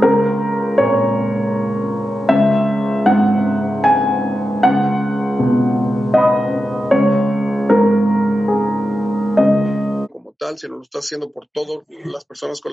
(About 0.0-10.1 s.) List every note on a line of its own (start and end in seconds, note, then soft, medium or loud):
0.02 2.26 C#2 medium
0.02 0.78 A#4 medium
0.78 2.31 A#2 soft
0.78 1.92 C#5 medium
2.29 4.57 C#2 medium
2.29 3.06 E5 medium
3.06 4.61 G#2 soft
3.06 3.84 F#5 medium
3.84 4.61 G#5 medium
4.63 6.89 C#2 soft
4.63 6.12 F#5 medium
5.39 6.92 B2 soft
6.14 6.91 D#5 medium
6.14 6.87 F#5 soft
6.14 6.89 B5 soft
6.21 6.91 D#6 soft
6.91 9.35 C#2 medium
6.91 7.69 C#5 medium
7.70 9.39 G#2 soft
7.70 8.50 A#4 medium
8.48 9.38 G#4 soft
9.37 10.08 C#2 soft
9.37 10.08 D#5 medium